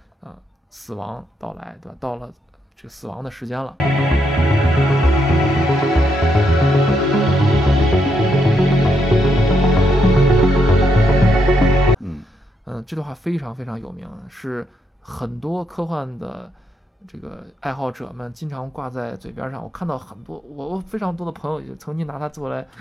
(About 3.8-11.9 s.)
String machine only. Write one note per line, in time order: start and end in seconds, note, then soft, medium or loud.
3.80 11.95 C#3 medium
3.80 7.93 E3 medium
3.80 7.93 G#3 medium
3.80 9.35 E4 medium
3.80 11.95 F#4 medium
8.10 11.95 F#3 medium
8.51 11.95 A3 medium
9.43 11.95 A4 medium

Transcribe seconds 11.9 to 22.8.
嗯嗯，这段话非常非常有名，是很多科幻的这个爱好者们经常挂在嘴边上。我看到很多，我我非常多的朋友也曾经拿它做来，